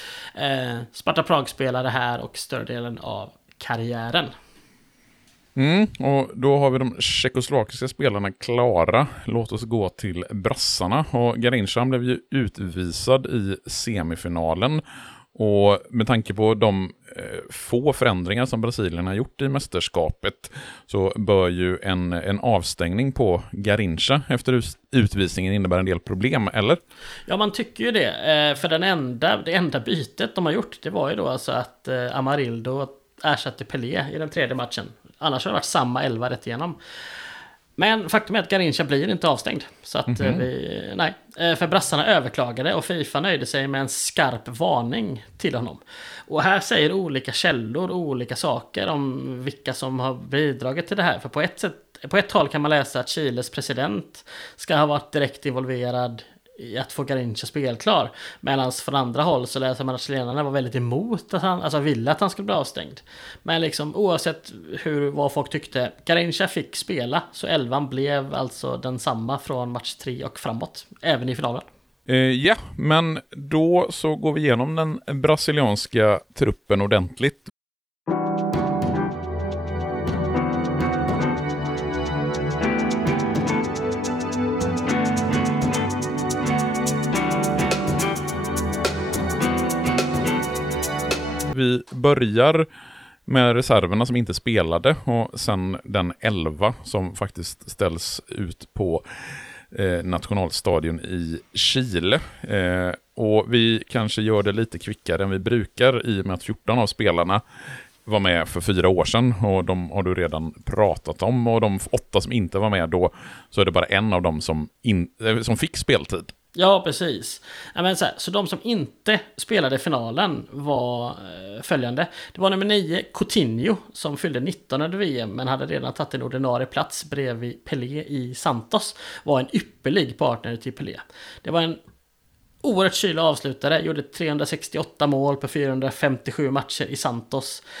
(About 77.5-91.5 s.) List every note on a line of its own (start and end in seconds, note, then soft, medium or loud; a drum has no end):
78.07 80.34 E2 medium
78.07 82.30 D3 medium
78.07 78.49 E3 medium
78.07 78.50 G3 medium
78.07 80.34 G3 medium
78.07 78.50 D4 medium
78.07 82.30 F#4 medium
78.07 78.51 F#4 medium
78.07 shaker soft
78.26 shaker soft
78.38 shaker medium
78.52 78.91 E3 medium
78.52 78.91 G3 medium
78.52 78.92 D4 medium
78.52 78.93 F#4 medium
78.52 high conga medium
78.52 shaker soft
78.67 shaker soft
78.82 high conga medium
78.82 low conga medium
78.82 shaker soft
78.93 79.05 E3 medium
78.93 79.05 G3 medium
78.93 79.06 D4 medium
78.93 79.06 G4 medium
78.93 shaker medium
79.11 shaker soft
79.23 shaker soft
79.39 shaker soft
79.52 shaker medium
79.67 shaker soft
79.80 shaker soft
80.07 low conga medium
80.07 shaker medium
80.24 shaker soft
80.34 82.33 D2 medium
80.34 80.76 E3 medium
80.34 84.85 E3 medium
80.34 80.76 B3 medium
80.34 80.77 C4 medium
80.34 80.77 F#4 medium
80.34 82.32 B4 medium
80.34 shaker soft
80.53 shaker soft
80.65 shaker medium
80.79 81.17 E3 medium
80.79 81.18 B3 medium
80.79 81.18 C4 medium
80.79 81.19 F#4 medium
80.79 high conga medium
80.79 shaker soft
80.93 shaker soft
81.08 high conga medium
81.08 low conga medium
81.08 shaker soft
81.19 81.31 E3 medium
81.19 81.31 B3 medium
81.19 81.32 C4 medium
81.19 81.32 A4 medium
81.19 shaker medium
81.37 shaker soft
81.49 shaker soft
81.65 shaker soft
81.77 shaker medium
81.93 shaker soft
82.06 shaker soft
82.34 84.87 G2 medium
82.34 87.12 B3 medium
82.34 84.86 A4 medium
82.34 shaker medium
82.50 shaker soft
82.61 83.02 E3 medium
82.61 83.03 A3 medium
82.61 83.03 B3 medium
82.61 83.04 G4 loud
82.61 shaker soft
82.79 shaker soft
82.91 shaker medium
83.05 83.44 E3 medium
83.05 83.44 A3 medium
83.05 83.45 B3 medium
83.05 83.45 G4 medium
83.05 high conga medium
83.05 shaker soft
83.19 shaker soft
83.35 high conga medium
83.35 low conga medium
83.35 shaker soft
83.46 83.58 E3 medium
83.46 83.58 A3 medium
83.46 83.59 B3 medium
83.46 83.59 A4 medium
83.46 shaker medium
83.64 shaker soft
83.76 shaker soft
83.92 shaker soft
84.04 shaker medium
84.20 shaker soft
84.32 shaker soft
84.61 low conga medium
84.61 shaker medium
84.77 shaker soft
84.87 87.13 D2 medium
84.87 85.28 D3 medium
84.87 87.13 D3 medium
84.87 85.29 A3 medium
84.87 85.30 B3 medium
84.87 87.13 F#4 medium
84.87 85.30 F#4 loud
84.87 shaker soft
85.05 shaker soft
85.17 high conga medium
85.17 shaker medium
85.31 85.70 D3 medium
85.31 85.70 A3 medium
85.31 85.71 B3 medium
85.31 85.71 F#4 medium
85.31 high conga medium
85.31 shaker soft
85.45 shaker soft
85.62 high conga medium
85.62 low conga medium
85.62 shaker soft
85.71 85.83 D3 medium
85.71 85.84 A3 medium
85.71 85.84 B3 medium
85.71 85.85 A4 medium
85.71 shaker medium
85.90 shaker soft
86.02 shaker soft
86.18 shaker soft
86.30 shaker medium
86.43 87.11 D3 medium
86.43 87.12 A3 medium
86.43 shaker soft
86.47 87.13 B3 medium
86.47 87.14 F#4 medium
86.59 shaker soft
86.75 shaker soft
86.87 shaker medium
87.03 shaker soft
87.13 89.39 E2 medium
87.13 89.39 D3 medium
87.13 87.55 E3 medium
87.13 87.55 G3 medium
87.13 89.39 G3 medium
87.13 87.56 D4 medium
87.13 91.36 F#4 medium
87.13 87.56 F#4 medium
87.13 shaker soft
87.31 shaker soft
87.43 shaker medium
87.58 87.96 E3 medium
87.58 87.97 G3 medium
87.58 87.98 D4 medium
87.58 87.98 F#4 medium
87.58 high conga medium
87.58 shaker soft
87.71 snare medium
87.71 shaker soft
87.87 high conga medium
87.87 low conga medium
87.87 shaker soft
87.99 88.10 E3 medium
87.99 88.11 G3 medium
87.99 88.11 D4 medium
87.99 88.12 G4 medium
87.99 shaker medium
88.16 shaker soft
88.28 shaker soft
88.45 shaker soft
88.57 shaker medium
88.73 shaker soft
88.85 snare medium
88.85 shaker soft
89.13 low conga medium
89.13 shaker medium
89.30 shaker soft
89.40 91.37 D2 medium
89.40 91.37 D3 medium
89.40 89.82 E3 medium
89.40 91.53 E3 medium
89.40 89.82 B3 medium
89.40 89.83 C4 medium
89.40 89.83 F#4 loud
89.40 91.37 B4 medium
89.40 shaker soft
89.58 shaker soft
89.70 shaker medium
89.84 90.23 E3 medium
89.84 90.23 B3 medium
89.84 90.24 C4 medium
89.84 90.24 F#4 medium
89.84 high conga medium
89.84 shaker soft
89.98 snare medium
89.98 shaker soft
90.14 high conga medium
90.14 low conga medium
90.14 shaker soft
90.24 90.36 E3 medium
90.24 90.37 B3 medium
90.24 90.37 C4 medium
90.24 90.38 A4 medium
90.24 shaker medium
90.43 shaker soft
90.55 shaker soft
90.71 shaker soft
90.83 shaker medium
90.99 shaker soft
91.11 snare medium
91.11 shaker soft
91.40 shaker medium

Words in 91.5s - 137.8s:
Vi börjar med reserverna som inte spelade och sen den elva som faktiskt ställs ut på eh, nationalstadion i Chile. Eh, och vi kanske gör det lite kvickare än vi brukar i och med att 14 av spelarna var med för fyra år sedan och de har du redan pratat om. Och de åtta som inte var med då så är det bara en av dem som, in, eh, som fick speltid. Ja, precis. Ja, men så, här, så de som inte spelade finalen var eh, följande. Det var nummer 9, Coutinho, som fyllde 19 under VM men hade redan tagit en ordinarie plats bredvid Pelé i Santos. Var en ypperlig partner till Pelé. Det var en oerhört kylig avslutare, gjorde 368 mål på 457 matcher i Santos.